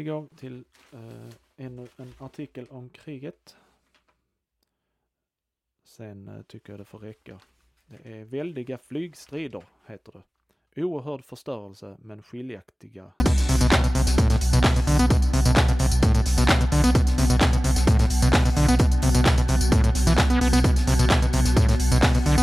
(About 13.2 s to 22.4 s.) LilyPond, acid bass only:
\new Staff \with { instrumentName = "Acid bass" } { \clef bass \time 4/4 \key a \dorian \tempo 4 = 130 b,16 r16 c16 b,16 b,16 b,16 c16 r16 a,16 a,16 r16 b,16 b,16 b,16 d16 b16 | b,16 r16 c16 b,16 b,16 b,16 c16 r16 a,16 a,16 r16 b,16 b,16 b,16 d16 b16 | b,16 r16 c16 b,16 b,16 b,16 c16 r16 a,16 a,16 r16 b,16 b,16 b,16 d16 b16 | b,16 r16 c16 b,16 b,16 b,16 c16 r16 a,16 a,16 r16 e16 b,16 b16 b16 b16 |
b,16 r16 c16 b,16 b,16 b,16 c16 r16 a,16 a,16 r16 b,16 b,16 b,16 d16 b16 | }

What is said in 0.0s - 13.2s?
går till eh, en, en artikel om kriget. Sen eh, tycker jag det får räcka. Det är väldiga flygstrider, heter det. Oerhörd förstörelse men skiljaktiga